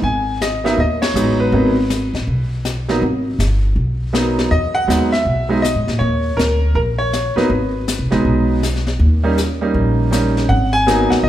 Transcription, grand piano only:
0.04 0.38 G#5 medium
0.42 0.63 D#5 medium
0.64 0.76 F#3 medium
0.64 0.77 A#3 medium
0.64 0.77 B3 medium
0.64 0.77 D#4 medium
0.64 0.78 E5 medium
0.80 1.01 D#5 medium
1.02 1.37 C#5 medium
1.15 1.52 F#3 medium
1.15 1.72 G#3 medium
1.15 1.52 B3 medium
1.15 1.52 D#4 medium
1.40 2.48 B4 medium
1.53 1.74 F#3 medium
1.53 1.74 A#3 soft
1.53 1.75 B3 soft
1.53 1.75 D#4 medium
2.88 3.01 F#3 medium
2.88 3.01 A#3 medium
2.88 3.01 B3 medium
2.88 3.01 D#4 medium
4.13 4.51 F#3 medium
4.13 4.51 A#3 soft
4.13 4.51 B3 medium
4.13 4.52 D#4 medium
4.51 4.76 D#5 medium
4.75 5.10 F#5 loud
4.87 5.10 F#3 medium
4.87 5.10 G#3 soft
4.87 5.10 B3 medium
4.87 5.10 D#4 medium
5.12 5.65 E5 medium
5.49 5.62 F#3 medium
5.49 5.62 G#3 soft
5.49 5.62 B3 medium
5.49 5.62 D#4 medium
5.62 5.98 D#5 medium
5.99 6.38 C#5 medium
6.37 6.74 A#4 medium
6.75 6.81 A#4 medium
6.98 7.34 C#5 medium
7.36 7.49 F#3 medium
7.36 7.49 A#3 medium
7.36 7.49 B3 medium
7.36 7.49 D#4 medium
7.36 8.82 B4 medium
8.11 8.59 F#3 medium
8.11 8.60 G#3 medium
8.11 8.60 B3 medium
8.11 8.60 D#4 medium
9.23 9.36 G3 medium
9.23 9.36 A#3 medium
9.23 9.36 C#4 medium
9.23 9.36 D#4 medium
9.61 10.09 G3 medium
9.61 10.09 A#3 medium
9.61 10.10 C#4 soft
9.61 10.10 D#4 medium
10.11 10.49 G3 medium
10.11 10.49 A#3 medium
10.11 10.49 C#4 medium
10.11 10.49 D#4 medium
10.49 10.74 F#5 medium
10.73 11.12 G#5 loud
10.87 11.29 F#3 medium
10.87 11.29 A#3 medium
10.87 11.29 B3 medium
10.87 11.29 D#4 medium
11.10 11.15 F#5 medium
11.23 11.29 D#5 medium

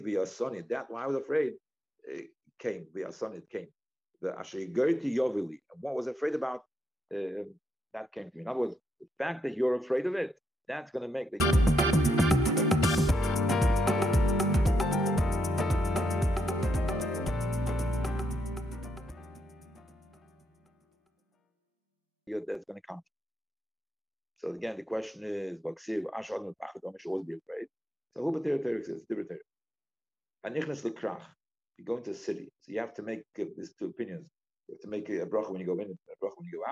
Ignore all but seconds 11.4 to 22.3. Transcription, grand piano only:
13.08 13.41 G3 medium
13.08 13.41 A#3 medium
13.08 13.41 F4 medium
13.08 13.42 A4 medium
13.49 13.80 G3 medium
13.49 13.80 A#3 medium
13.49 13.81 F4 medium
13.49 13.81 A#4 loud
13.86 14.30 G3 medium
13.86 14.30 A#3 medium
13.86 14.31 F4 medium
13.86 14.31 A4 loud
14.66 14.80 A4 medium
14.66 14.80 F5 medium
14.80 14.92 C5 medium
14.80 14.91 A5 medium
14.92 15.06 A#4 medium
14.92 15.06 G5 medium
15.07 15.18 A4 medium
15.07 15.31 F5 medium
15.17 15.49 G3 medium
15.17 15.50 D#4 medium
15.17 15.50 F4 medium
15.17 15.51 A4 medium
15.58 15.89 G3 medium
15.58 15.89 D#4 medium
15.58 15.90 F4 medium
15.58 15.90 A4 loud
15.95 16.38 G3 medium
15.95 16.39 D#4 medium
15.95 16.39 F4 medium
15.95 16.40 A4 medium
16.49 16.63 C4 medium
16.49 16.62 A4 medium
16.63 16.74 D#4 medium
16.63 16.74 C5 medium
16.75 16.89 G4 medium
16.75 16.88 D#5 medium
16.89 17.00 F4 medium
16.89 17.00 D5 medium
17.01 17.15 D#4 medium
17.01 17.14 C5 medium
17.16 17.25 C4 medium
17.16 17.27 A4 medium
17.26 17.58 G3 medium
17.26 17.58 C4 medium
17.26 17.59 D4 medium
17.26 17.59 A4 medium
17.66 17.97 G3 medium
17.66 17.98 C4 medium
17.66 17.98 D4 medium
17.66 17.99 A4 medium
18.04 18.47 G3 medium
18.04 18.48 C4 medium
18.04 18.48 D4 medium
18.04 18.48 G4 medium
18.72 18.83 D4 medium
18.72 18.83 A#4 medium
18.84 18.97 F4 medium
18.84 18.97 D5 medium
18.98 19.23 C5 medium
19.08 19.61 F3 medium
19.08 19.61 D4 medium
19.08 19.62 D#4 medium
19.08 19.17 F#4 medium
19.17 19.65 G4 loud
19.75 20.06 F3 medium
19.75 20.07 D4 medium
19.75 20.07 D#4 medium
19.75 20.07 F4 medium
20.13 20.56 F3 medium
20.13 20.56 D4 medium
20.13 20.57 D#4 medium
20.13 20.21 F#4 medium
20.21 20.60 G4 medium
20.65 21.18 F3 medium
20.65 21.18 D4 medium
20.65 21.18 D#4 medium
20.65 21.19 G4 medium
21.31 21.41 F3 medium
21.31 21.42 D4 medium
21.31 21.42 D#4 medium
21.31 21.42 A#4 medium

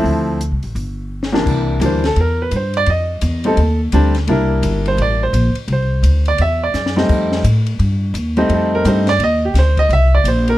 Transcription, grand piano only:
0.00 0.37 F3 medium
0.00 0.37 A3 medium
0.00 0.38 C4 medium
0.00 0.38 E4 medium
0.00 0.24 G4 medium
0.00 0.24 E5 medium
1.32 1.78 C2 medium
1.32 1.78 E3 soft
1.32 1.79 G3 medium
1.32 1.79 A#3 medium
1.32 1.79 D4 medium
1.81 2.01 E3 medium
1.81 2.01 G3 medium
1.81 2.01 A#3 medium
1.81 2.02 D4 medium
1.85 2.05 C5 medium
2.06 2.17 A4 medium
2.20 2.40 A#4 medium
2.42 2.53 B4 medium
2.56 2.76 C5 medium
2.77 2.88 D5 medium
2.90 3.42 D#5 medium
3.45 3.56 G3 medium
3.45 3.56 A3 soft
3.45 3.57 C4 medium
3.45 3.57 D#4 medium
3.45 3.79 A4 medium
3.93 4.13 G3 medium
3.93 4.13 A3 medium
3.93 4.13 C4 medium
3.93 4.13 D4 medium
4.28 5.26 G3 medium
4.28 5.26 A#3 medium
4.28 5.26 D4 medium
4.28 5.27 E4 medium
4.28 4.83 A#4 medium
4.88 4.99 C5 medium
5.02 5.22 D5 medium
5.23 5.55 C5 medium
5.73 6.24 C5 medium
6.28 6.40 D5 medium
6.42 6.62 E5 medium
6.63 6.95 D5 medium
6.96 7.42 G3 medium
6.96 7.42 A3 medium
6.96 7.42 C4 medium
6.96 7.42 D#4 medium
8.37 8.82 G3 medium
8.37 8.83 A3 medium
8.37 8.83 C4 medium
8.37 8.83 D#4 medium
8.54 8.73 A4 medium
8.75 8.86 A#4 medium
8.85 9.05 G3 medium
8.85 9.05 A3 medium
8.85 9.05 C4 medium
8.85 9.06 D#4 medium
8.85 9.08 C5 medium
9.09 9.21 D5 medium
9.24 9.43 D#5 loud
9.45 9.56 G4 medium
9.59 9.78 C5 medium
9.79 9.91 D#5 loud
9.93 10.13 E5 loud
10.15 10.26 D5 medium
10.28 10.48 C5 medium
10.49 10.58 A#4 medium

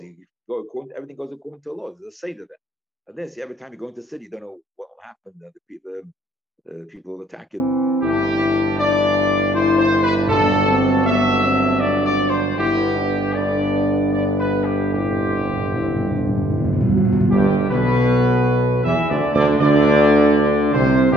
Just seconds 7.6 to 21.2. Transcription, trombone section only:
7.60 10.24 E3 medium
7.60 7.86 D4 medium
8.03 12.54 D4 loud
10.28 12.57 F#3 loud
12.58 13.32 D3 medium
12.58 13.32 B3 loud
13.36 14.10 D3 medium
13.36 14.10 B3 medium
14.13 14.89 D3 medium
14.13 14.89 B3 medium
14.94 16.94 D3 medium
14.94 16.98 C4 medium
17.32 17.67 G2 loud
17.69 18.80 B2 loud
18.84 19.08 E3 loud
19.10 19.33 D3 medium
19.35 19.59 D3 loud
19.60 20.70 D3 loud
20.74 21.12 C3 loud
21.11 21.16 G2 loud

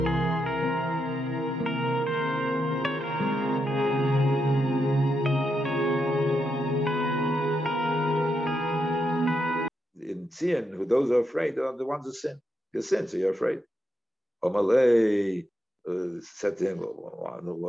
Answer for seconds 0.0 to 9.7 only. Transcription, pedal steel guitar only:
0.06 0.48 G#4 medium
0.46 1.65 A#4 medium
1.66 2.06 A#4 medium
2.07 2.85 C5 medium
2.85 3.00 C#5 loud
3.01 3.67 A#4 medium
3.01 3.04 C5 medium
3.67 4.83 G#4 medium
5.26 5.65 D#5 loud
5.65 6.42 C#5 medium
6.87 7.63 B4 medium
7.66 8.49 A#4 medium
8.47 9.29 G#4 medium
9.27 9.68 B4 medium

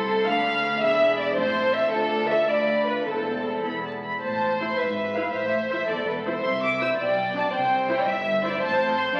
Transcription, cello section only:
0.00 0.27 C2 medium
0.28 0.83 D2 medium
0.83 1.38 E2 medium
1.37 1.93 A2 medium
1.92 2.48 D2 medium
2.49 3.06 D2 soft
3.07 3.64 E2 medium
3.65 4.03 E2 soft
4.23 4.69 A2 medium
4.79 5.24 G#2 medium
5.33 5.79 A2 medium
5.89 6.35 E2 medium
6.44 6.89 C3 medium
6.98 7.44 B2 medium
7.53 7.98 C3 medium
8.07 8.52 G2 medium
8.61 9.11 A2 medium
9.15 9.20 F2 medium

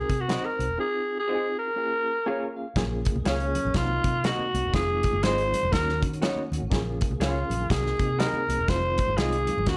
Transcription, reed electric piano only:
0.00 0.20 C4 medium
0.00 0.20 D#4 medium
0.00 0.20 F#4 medium
0.00 0.23 A#4 medium
0.28 0.69 C4 medium
0.28 0.36 D4 medium
0.28 0.69 F#4 medium
0.28 0.69 C5 medium
0.35 0.72 D#4 medium
0.78 1.18 C4 medium
0.78 1.19 D#4 medium
0.78 1.19 F4 medium
0.78 1.19 G#4 medium
1.27 1.68 C4 medium
1.27 1.68 D#4 medium
1.27 1.68 F4 medium
1.27 1.36 F#4 medium
1.35 1.71 G#4 medium
1.76 2.17 A#3 medium
1.76 2.17 C#4 medium
1.76 2.17 F4 medium
1.76 2.17 G#4 medium
2.26 2.66 A#3 medium
2.26 2.67 C#4 medium
2.26 2.67 F4 medium
2.26 2.67 G#4 medium
2.26 2.55 G#5 medium
2.57 2.75 F5 medium
2.76 3.16 A#3 medium
2.76 3.16 C#4 medium
2.76 3.17 F4 medium
2.76 3.17 G#4 medium
3.25 3.65 A#3 medium
3.25 3.65 C#4 medium
3.25 3.65 F4 medium
3.25 3.66 G#4 medium
3.74 4.16 F#3 medium
3.74 4.14 A#3 medium
3.74 4.15 C4 medium
3.74 4.15 D#4 medium
4.24 4.64 A#3 medium
4.24 4.64 C4 medium
4.24 4.65 D#4 medium
4.24 4.65 F#4 medium
4.73 5.13 G#3 medium
4.73 5.13 C4 medium
4.73 5.14 D#4 medium
4.73 5.14 F4 medium
5.23 5.63 G#3 medium
5.23 5.63 C4 medium
5.23 5.63 D#4 medium
5.23 5.63 F4 medium
5.71 6.12 A#3 medium
5.71 6.12 C#4 medium
5.71 6.12 D#4 medium
5.71 6.12 F#4 medium
6.21 6.61 A#3 medium
6.21 6.62 C#4 medium
6.21 6.62 D#4 medium
6.21 6.30 F4 medium
6.29 6.65 F#4 loud
6.70 7.10 A#3 medium
6.70 7.11 C#4 medium
6.70 7.11 F4 medium
6.70 7.11 G#4 medium
7.20 7.60 A#3 medium
7.20 7.60 C#4 medium
7.20 7.60 F4 medium
7.20 7.61 G#4 medium
7.70 8.10 A#3 medium
7.70 8.10 C4 medium
7.70 8.10 D#4 medium
7.70 8.10 F#4 medium
8.19 8.59 A#3 medium
8.19 8.59 C4 medium
8.19 8.59 D#4 medium
8.19 8.27 G4 medium
8.27 8.63 G#4 medium
8.68 9.08 G#3 medium
8.68 9.08 C4 medium
8.68 9.09 D#4 medium
8.68 9.09 F4 medium
9.18 9.25 G3 medium
9.18 9.58 C4 medium
9.18 9.58 D#4 medium
9.18 9.58 F4 medium
9.24 9.61 G#3 medium
9.67 9.77 A#3 medium
9.67 9.77 C#4 medium
9.67 9.77 D#4 medium
9.67 9.75 F4 medium

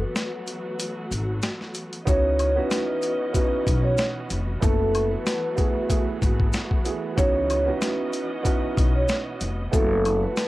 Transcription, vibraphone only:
0.02 0.93 B4 medium
2.09 2.54 C#5 loud
2.57 3.31 B4 medium
3.35 3.81 B4 medium
3.84 3.97 C#5 medium
4.63 5.09 A4 loud
5.11 6.03 B4 medium
7.17 7.64 C#5 loud
7.67 8.41 B4 medium
8.46 8.92 B4 medium
8.95 9.08 C#5 medium
9.73 10.20 A4 loud
10.23 10.47 B4 medium

